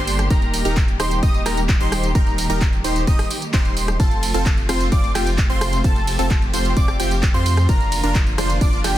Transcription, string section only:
0.00 0.26 D3 medium
0.00 0.27 G3 medium
0.00 3.96 A#3 medium
0.00 3.96 G4 medium
0.31 3.96 D#3 medium
0.31 3.96 G3 medium
4.00 7.65 C3 medium
4.00 8.97 F3 medium
4.00 7.65 A3 medium
4.00 5.83 F4 medium
5.84 7.67 G4 medium
7.69 8.97 D3 medium
7.69 8.97 A#3 medium
7.69 8.97 F4 medium

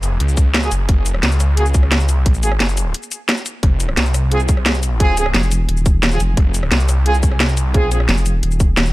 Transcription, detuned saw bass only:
0.00 0.19 F#1 medium
0.20 0.70 C#2 medium
0.72 0.87 F#1 loud
0.89 1.22 F#1 loud
1.23 2.21 C#2 loud
2.21 2.43 B1 loud
2.43 2.59 A1 loud
2.60 2.93 F#1 loud
3.63 3.96 F1 loud
3.97 5.33 C2 medium
6.37 6.70 F1 loud
6.71 7.67 C2 loud
7.67 7.94 B1 loud
7.94 8.07 A#1 loud

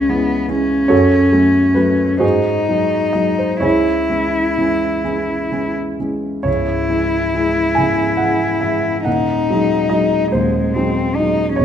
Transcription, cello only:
0.00 0.11 C#4 soft
0.10 0.50 B3 soft
0.49 2.22 C#4 medium
2.24 3.61 D#4 soft
3.64 5.73 E4 soft
6.47 9.03 E4 soft
9.06 10.30 D#4 medium
10.31 10.75 G#3 soft
10.74 11.17 C4 soft
11.16 11.54 D#4 soft
11.55 11.65 C#4 medium

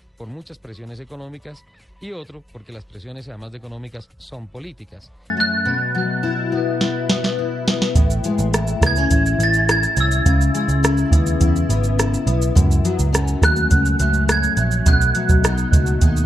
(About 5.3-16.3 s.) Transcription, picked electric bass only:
7.95 8.19 A1 medium
8.39 8.73 A1 medium
8.81 9.05 C#2 medium
9.11 9.34 A1 medium
9.39 9.85 A1 medium
9.97 10.20 C2 loud
10.26 10.49 C#2 loud
10.68 11.03 C#2 medium
11.11 11.35 D#2 medium
11.41 11.64 E2 medium
11.69 12.15 G#1 medium
12.27 12.50 B1 loud
12.56 12.79 C#2 loud
12.99 13.34 C#2 medium
13.42 13.65 D#2 medium
13.71 13.94 C#2 medium
14.00 14.46 C#2 medium
14.57 14.80 A#1 loud
14.86 15.09 B1 loud
15.29 15.64 B1 medium
15.72 15.95 C#2 medium
16.01 16.25 D#2 loud

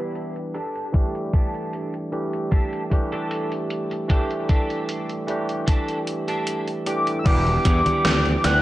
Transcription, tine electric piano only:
0.00 0.52 E3 medium
0.00 0.52 G3 medium
0.00 0.52 B3 medium
0.00 0.53 D4 medium
0.00 0.53 G4 medium
0.92 2.07 E3 medium
0.92 2.08 G3 medium
0.92 2.08 A3 medium
0.92 2.08 D4 medium
0.92 2.09 G4 medium
2.12 2.87 E3 medium
2.12 2.87 G3 medium
2.12 2.87 A3 medium
2.12 2.87 D4 medium
2.12 2.87 G4 medium
2.90 4.05 E3 medium
2.90 4.05 G3 medium
2.90 4.06 A3 medium
2.90 4.06 D4 medium
2.90 4.06 G4 medium
4.08 5.23 E3 medium
4.08 5.24 G3 medium
4.08 5.24 A3 medium
4.08 5.24 D4 medium
4.08 5.25 G4 loud
5.27 6.82 E3 medium
5.27 6.82 G3 medium
5.27 6.83 A3 medium
5.27 6.83 D4 medium
5.27 6.83 G4 medium
6.86 7.02 E3 medium
6.86 7.02 G3 medium
6.86 7.02 A3 medium
6.86 7.03 D4 medium
6.86 7.03 G4 medium
7.24 8.39 E3 medium
7.24 8.39 G3 medium
7.24 8.40 B3 medium
7.24 8.40 D4 medium
7.24 8.40 G4 loud
8.43 8.61 E3 medium
8.43 8.61 G3 medium
8.43 8.61 B3 medium
8.43 8.61 D4 medium
8.43 8.61 G4 medium

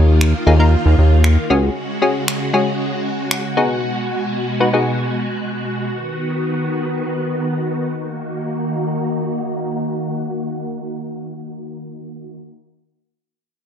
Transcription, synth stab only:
0.00 0.15 A#3 medium
0.00 0.15 D#4 medium
0.00 0.15 F4 medium
0.00 0.15 A#4 loud
0.47 0.54 A#3 medium
0.47 0.54 D#4 medium
0.47 0.54 F4 medium
0.47 0.55 G#4 loud
0.59 1.21 A#3 medium
0.59 1.21 D#4 medium
0.59 1.21 F4 medium
0.59 1.21 A#4 loud
1.50 1.91 G#3 medium
1.50 1.92 C#4 medium
1.50 1.92 F#4 medium
1.50 1.92 G#4 loud
2.02 2.32 G#3 medium
2.02 2.33 C#4 medium
2.02 2.33 F#4 medium
2.02 2.33 G#4 loud
2.53 3.15 G#3 medium
2.53 3.15 C#4 medium
2.53 3.15 F#4 medium
2.53 3.15 G#4 loud
3.57 4.40 B3 loud
3.57 4.40 D#4 medium
3.57 4.40 F#4 medium
3.57 4.40 G#4 loud
4.60 4.68 B3 medium
4.60 4.68 D#4 medium
4.60 4.68 F#4 medium
4.60 4.68 B4 loud
4.73 5.35 B3 medium
4.73 5.35 D#4 medium
4.73 5.35 F#4 medium
4.73 5.35 G#4 medium

